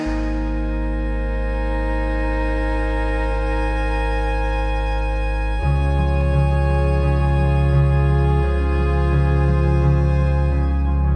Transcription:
Already playing: D#3 A#3 D#4 G4
0.05 G#1 D#4 A#4 C5 G#5
5.62 C#2 C#3 F4 G#4 C#5
5.79 C#4
5.98 F3
6.33 C#3
6.51 G#4
6.68 F3
6.85 C#4
7.02 C#3
7.20 C#4
7.38 F3
7.72 C#3
7.90 G#4
8.08 F3
8.25 C#4
8.42 C#3 C5
8.59 C#4
8.77 F3
9.12 C#3
9.29 G#4
9.47 F3
9.64 C#4
9.82 C#3
10.00 C#4
10.18 F3
10.52 C#3
10.69 G#4
10.86 F3
11.04 C#4

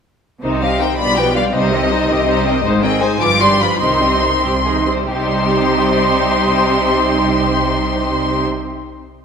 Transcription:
0.43 C2 C3 D#3 D#4 C5
0.61 G3 C4 G4 D#5 F5
0.79 D#3 D#4 C5 G5
0.97 B1 B2 G3 D4 F4 D5 B5
1.16 F3 B3 G4 B4 G5
1.35 G3 D4 F4 D5 F5
1.53 C2 C3 G3 D#4 C5 D#5
1.72 D#3 C4 G4 D#5
1.91 G3 D#4 C5
2.09 C2 C3 D#3 C4 G4 D#5
2.28 G3 D#4 C5
2.46 D#3 C4 G4 D#5
2.64 G#1 G#2 G#3 D#4 C5
2.82 D#3 C4 G#4 D#5 G5
3.02 G#3 D#4 C5 G#5
3.21 G1 G2 F3 F4 B4 D6
3.41 G3 D4 G4 D5 C6
3.61 F3 F4 B4 B5
3.81 C2 C3 D#3 D#4 C5 C6
4.01 G3 C4 G4 D#5
4.22 D#3 D#4 C5
4.44 C2 C3 G3 C4 G4
4.65 D#3 D#4 G#4
4.87 G3 C4 C5
5.10 C2 C3 G3 D#4 G4 C5 C6

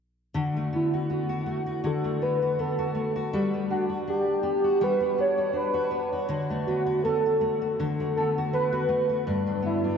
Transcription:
0.34 D3 F#4
0.57 A3
0.73 B3 E4
0.94 F#4
1.10 B3 F#4
1.29 F#4
1.46 A3
1.66 F#4
1.84 D3 F#4 A4
2.04 A3
2.22 B3 B4
2.42 F#4
2.59 B3 A4
2.79 F#4
2.95 A3
3.16 F#4
3.33 G3 F#4
3.54 B3
3.70 D4 F#4
3.89 F#4
4.08 D4 G4
4.43 B3
4.64 F#4
4.81 G3 F#4 B4
5.00 B3
5.18 D4 C#5
5.38 F#4
5.53 D4 B4
5.74 F#4
5.91 B3
6.13 F#4
6.29 D3 F#4
6.50 A3
6.67 B3 F#4
6.86 F#4
7.04 B3 A4
7.26 F#4
7.41 A3
7.62 F#4
7.80 D3 F#4
8.00 A3
8.16 B3 A4
8.38 F#4
8.53 B3 B4
8.72 F#4
8.89 A3
9.09 F#4
9.27 G2 D4
9.47 F#3
9.62 B3 E4
9.84 D4

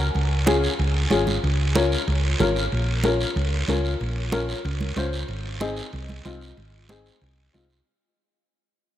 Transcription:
Already playing: A#5
0.15 C#2, high conga, long guiro
0.46 C#4 F4 G#4, high conga, short guiro
0.64 short guiro
0.79 C#2, high conga, long guiro
1.10 G#1 C#4 F4 G#4, high conga, short guiro
1.27 high conga, short guiro
1.43 C#2, high conga, long guiro
1.75 C#4 F4 A#4, high conga, short guiro
1.92 short guiro
2.08 C#2, high conga, long guiro
2.39 G#1 C#4 F4 A#4, high conga, low conga, short guiro
2.56 short guiro
2.72 A#1, high conga, long guiro
3.04 C#4 F4 A#4, high conga, short guiro
3.21 short guiro
3.36 C#2, high conga, long guiro
3.68 C#2 C#4 F4 A#4, high conga, short guiro
3.85 short guiro
4.01 A#1, high conga, long guiro
4.32 C#4 F4 A#4, high conga, short guiro
4.49 short guiro
4.65 C#2, high conga, long guiro
4.81 high conga
4.96 C#2 C#4 F4 C5, high conga, short guiro
5.13 short guiro
5.28 G#1, high conga, long guiro
5.60 C4 D#4 G#4, high conga, short guiro
5.77 short guiro
5.93 C2, high conga, long guiro
6.09 high conga
6.25 C2 C4 D#4 F4, high conga, short guiro
6.41 short guiro
6.57 G#1, high conga, long guiro
6.89 C4 D#4 G#4, high conga, short guiro
7.06 short guiro
7.22 C2, high conga, long guiro
7.53 C2 C4 D#4 F4, high conga, short guiro
7.70 short guiro

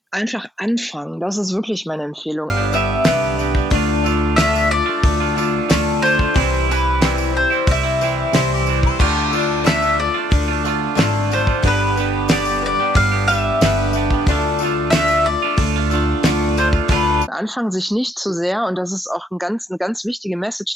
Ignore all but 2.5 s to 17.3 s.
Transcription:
Already playing: G1 G3 D4 G4 B4 F5
2.57 G3 B3 D4 G4
2.72 G3 B3 D4 G4 B4 E5, tambourine
3.04 C2 G2 D3 G3 B3 D4 G4 B4, snare, open hi-hat, tambourine
3.23 tambourine
3.38 G3 B3 D4 G4, tambourine
3.54 G3 B3 D4 G4, kick, tambourine
3.70 D2 D3 A3 D4 A4, kick, open hi-hat
3.75 F4
4.03 D3 A3 D4 F4 A4, tambourine
4.36 D3 A3 D4 F4 E5, snare, open hi-hat, tambourine
4.41 A4
4.53 A3 D4 F4, tambourine
4.70 D4 F4 A4 D5, muted clean electric guitar stroke
4.86 A3 D4 F4
5.03 D2 A3 D4 F4 A4, kick, open hi-hat
5.20 A3 D4 F4
5.35 D3 A3 D4 F4 A4, tambourine
5.69 D2 D3 A3 D4 F4 A4, snare, open hi-hat, tambourine
6.02 D3 A3 D4 F4 C5, tambourine
6.19 A3 D4 F4, kick, tambourine
6.34 C2 C3 E3 G3 C4 E4 C5, kick, open hi-hat, tambourine
6.54 tambourine
6.68 E3 G3 C4 E4 B4, tambourine
6.72 E4
7.01 C3 E3 G3 C4 E4, snare, open hi-hat, tambourine
7.17 G3 C4 E4, tambourine
7.34 G3 C4 E4 C5, muted clean electric guitar stroke
7.50 G3 C4 E4, tambourine
7.67 C2 G3 C4 E4 C5, kick, open hi-hat, tambourine
7.71 E5
7.83 G3 C4 E4, tambourine
8.01 E3 G3 C4 E4 C5, tambourine
8.33 C2 C3 E3 G3 C4 E4 C5, snare, open hi-hat, tambourine
8.53 G4
8.66 E3 G3 C4 D4 E4, tambourine
8.81 G3 C4 E4, kick, tambourine
8.86 C5
8.98 D2 D3 A3 D4 F4 G4 A4, kick, crash
9.31 D3 A3 D4 A4, tambourine
9.35 D4 F4
9.64 D3 A3 D4 F4 A4 E5, snare, open hi-hat, tambourine
9.82 A3 D4 F4, tambourine
9.98 D4 F4 A4 D5, muted clean electric guitar stroke
10.14 A3 D4 F4
10.30 D2 A3 D4 F4 A4, kick, open hi-hat
10.48 A3 D4 F4
10.63 D3 A3 A4, tambourine
10.67 D4 F4
10.96 G#1 D3 A3 D4 A4, snare, open hi-hat, tambourine
11.01 F4
11.15 tambourine
11.31 D3 A3 D4 F4 C5, tambourine
11.47 A3 D4 F4, kick, tambourine
11.64 G1 G2 D3 G3 B3 D4 G4 B4, kick, open hi-hat
11.96 G3 B3 D4 G4 B4, tambourine
12.29 G2 D3 G3 B3 G4 B4 D5, snare, open hi-hat, tambourine
12.33 D4 G4
12.45 D4 G4, tambourine
12.49 G3 B3
12.62 D4 G4 B4, muted clean electric guitar stroke
12.66 D5
12.80 G3 B3 D4 G4
12.94 G1 G3 D4 G4 B4 F5, kick, open hi-hat
13.11 G3 B3 D4 G4
13.28 G3 B3 D4 G4 B4 E5, tambourine
13.61 G1 G2 D3 G3 B3 D4 G4 B4, snare, open hi-hat, tambourine
13.78 tambourine
13.93 G3 B3 D4, tambourine
13.97 G4
14.10 G3 B3 D4 G4, kick, tambourine
14.26 D2 D3 A3 D4 A4, kick, open hi-hat
14.31 F4
14.59 D3 A4, tambourine
14.63 A3 D4 F4
14.90 D3 A3 E5, snare, open hi-hat, tambourine
14.95 D4 F4 A4
15.08 D4 F4, tambourine
15.13 A3
15.24 D4 F4 A4 D5, muted clean electric guitar stroke
15.42 A3 D4 F4
15.57 D2 A3 D4 F4 A4, kick, open hi-hat
15.76 A3 D4 F4
15.90 D3 A3 A4, tambourine
15.94 D4 F4
16.23 D2 D3 A3 A4, snare, open hi-hat, tambourine
16.28 D4 F4
16.42 tambourine
16.57 D3 A3 D4 F4 C5, tambourine
16.73 D4 F4, kick, tambourine
16.77 A3
16.88 D2 D3 A3 D4 F4 A4 B4, kick, open hi-hat, tambourine
17.06 tambourine
17.22 D3 A3 F4 A4, tambourine

